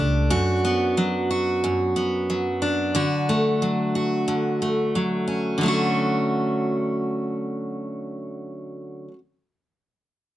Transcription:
0.00 0.28 C#2 medium
0.00 0.38 G3 medium
0.00 0.38 A3 medium
0.00 2.61 D4 soft
0.00 0.30 G4 medium
0.30 1.63 F#2 medium
0.30 1.30 F#4 medium
0.65 1.95 B3 medium
0.97 2.29 F#3 medium
1.31 2.95 F#4 medium
1.64 3.04 F#2 medium
1.96 3.03 B3 medium
2.30 3.62 F#3 medium
2.62 5.27 D4 medium
2.95 4.27 D3 medium
2.95 3.95 F#4 medium
3.29 4.61 A3 soft
3.62 4.95 F#3 medium
3.95 5.68 F#4 medium
4.28 5.57 D3 medium
4.62 5.63 A3 soft
4.95 5.61 F#3 medium
5.28 5.65 C#4 soft
5.58 9.08 D3 medium
5.58 9.11 F#3 medium
5.63 9.13 A3 medium
5.63 9.16 C#4 medium
5.68 9.18 F#4 medium

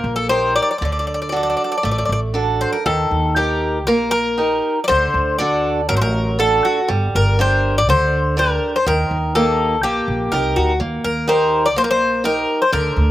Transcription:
0.00 0.58 A#1 medium
0.00 0.28 A#3 medium
0.00 0.14 A#4 medium
0.16 0.29 A4 medium
0.29 0.71 D#4 soft
0.29 0.71 G4 soft
0.29 0.72 A#4 soft
0.29 0.54 C5 loud
0.56 0.61 D5 medium
0.62 0.69 D5 medium
0.71 0.77 D5 medium
0.78 1.53 D2 medium
0.78 1.32 D3 medium
0.78 0.84 D5 medium
0.85 0.91 D5 medium
0.92 0.98 D5 medium
0.99 1.06 D5 medium
1.07 1.13 D5 medium
1.14 1.20 D5 medium
1.22 1.28 D5 medium
1.29 1.74 D4 medium
1.29 1.74 F#4 soft
1.29 1.35 D5 medium
1.33 1.74 A4 soft
1.33 1.42 D5 soft
1.43 1.48 D5 medium
1.50 1.55 D5 medium
1.57 1.63 D5 medium
1.64 1.70 D5 medium
1.72 1.76 D5 medium
1.78 1.84 D5 medium
1.83 2.02 A1 medium
1.83 2.34 A3 medium
1.83 1.90 D5 medium
1.91 1.97 D5 medium
1.98 2.04 D5 medium
2.05 2.63 A1 medium
2.05 2.11 D5 medium
2.12 2.19 D5 medium
2.34 2.76 D4 soft
2.34 2.76 F#4 soft
2.34 2.76 A4 soft
2.61 2.72 C5 medium
2.73 2.86 A#4 medium
2.86 3.04 D#2 medium
2.86 3.36 D#3 medium
2.86 3.34 A4 medium
3.11 3.88 D#2 medium
3.36 3.78 D#4 medium
3.36 3.78 G4 soft
3.36 3.84 G4 medium
3.36 3.78 A#4 medium
3.87 4.59 A#1 loud
3.87 4.37 A#3 medium
3.87 4.10 A#4 medium
4.11 4.78 A#4 medium
4.38 4.79 D#4 soft
4.38 4.79 G4 soft
4.38 4.79 A#4 soft
4.84 5.38 C5 loud
4.84 4.87 D5 medium
4.89 5.07 D2 medium
4.89 5.38 D3 medium
5.14 5.91 D2 medium
5.38 5.80 D4 medium
5.38 5.80 F#4 soft
5.38 5.80 A4 medium
5.38 5.86 D5 medium
5.89 6.60 A1 loud
5.89 6.38 F#3 medium
5.89 5.96 A#4 loud
5.97 6.01 C5 medium
6.02 6.39 A#4 medium
6.39 6.79 D4 soft
6.39 6.79 F#4 soft
6.39 6.79 A4 soft
6.39 6.65 A4 medium
6.65 6.88 F#4 medium
6.88 7.07 G1 medium
6.88 7.37 G3 medium
7.15 7.89 G1 medium
7.15 7.40 A#4 medium
7.39 7.79 D4 medium
7.39 7.79 G4 soft
7.39 7.79 A#4 medium
7.39 7.74 C5 medium
7.78 7.89 D5 medium
7.89 8.57 D2 loud
7.89 8.36 D3 medium
7.89 8.35 C5 loud
8.37 8.77 D4 medium
8.37 8.77 G4 soft
8.37 8.77 A#4 medium
8.37 8.75 A#4 medium
8.76 8.87 C5 medium
8.86 9.04 D#2 medium
8.86 9.34 D#3 medium
8.86 9.33 A#4 medium
9.11 9.84 D#2 medium
9.35 9.75 A#3 medium
9.35 9.74 D#4 medium
9.35 9.75 G4 soft
9.35 9.81 A4 medium
9.83 10.01 A#1 loud
9.83 10.31 A#3 medium
9.83 10.34 G4 medium
10.08 10.30 A#1 medium
10.32 10.54 C2 medium
10.32 10.71 D#4 soft
10.32 10.71 G4 soft
10.32 10.55 A#4 medium
10.32 10.72 A#4 soft
10.56 10.79 D2 medium
10.56 10.79 F#4 medium
10.80 10.98 D#2 medium
10.80 11.27 A#3 medium
11.04 11.76 D#2 medium
11.04 11.27 A#4 medium
11.28 11.67 D#4 medium
11.28 11.67 G4 soft
11.28 11.67 A#4 medium
11.28 11.63 C5 medium
11.66 11.77 D5 medium
11.76 12.44 A#1 loud
11.76 12.23 A#3 medium
11.76 11.83 C5 loud
11.84 11.90 A#4 medium
11.91 12.23 C5 medium
12.24 12.63 D#4 medium
12.24 12.63 G4 soft
12.24 12.61 A#4 medium
12.24 12.63 A#4 medium
12.62 12.72 C5 medium
12.72 12.89 D2 medium
12.72 13.10 D3 medium
12.72 13.10 A#4 medium
12.96 13.10 D2 loud

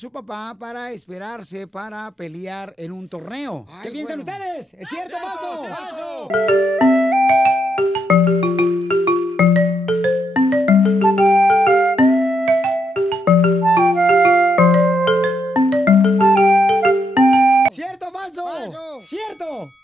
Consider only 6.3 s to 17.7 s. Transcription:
6.30 6.81 A4 medium
6.30 6.50 E5 medium
6.48 6.81 G4 medium
6.48 6.80 D5 medium
6.79 7.13 C4 medium
6.79 7.14 E5 medium
7.12 7.77 G5 medium
7.29 7.62 E5 medium
7.45 7.94 G5 medium
7.78 8.10 G4 medium
7.95 8.27 A5 medium
8.10 8.42 F3 medium
8.27 8.75 G4 medium
8.43 8.57 F4 medium
8.59 8.91 F4 medium
8.91 9.39 G4 medium
9.07 9.39 F4 medium
9.39 9.72 F3 medium
9.56 10.04 D5 medium
9.88 10.20 A4 medium
10.04 10.53 C5 medium
10.36 10.68 C4 medium
10.52 10.85 D5 medium
10.68 11.01 G3 medium
10.85 11.33 A4 medium
11.01 11.17 G4 medium
11.01 11.10 A5 medium
11.18 11.50 G4 medium
11.18 11.69 G5 loud
11.50 11.98 A4 medium
11.67 11.98 G4 medium
11.67 11.98 F5 medium
11.98 12.31 C4 medium
11.98 12.91 E5 medium
12.48 12.80 E5 medium
12.64 13.12 G5 medium
12.96 13.28 G4 medium
13.12 13.44 A5 medium
13.27 13.60 F3 medium
13.44 13.92 G4 medium
13.63 13.80 A5 medium
13.77 14.09 F4 medium
13.77 13.93 G5 medium
13.95 14.60 F5 loud
14.09 14.57 G4 medium
14.25 14.57 F4 medium
14.58 14.90 F3 medium
14.58 15.55 C5 medium
14.74 15.22 D5 medium
15.07 15.39 A4 medium
15.24 15.72 C5 medium
15.56 15.88 C4 medium
15.72 16.04 D5 medium
15.87 16.19 G3 medium
16.04 16.52 A4 medium
16.20 16.36 G4 medium
16.20 16.37 A5 loud
16.36 16.69 G4 medium
16.36 16.82 G5 loud
16.69 17.17 A4 medium
16.82 17.17 G4 medium
16.82 16.90 F5 medium
17.17 17.49 C4 medium
17.17 17.68 G5 medium
17.33 17.68 A5 medium

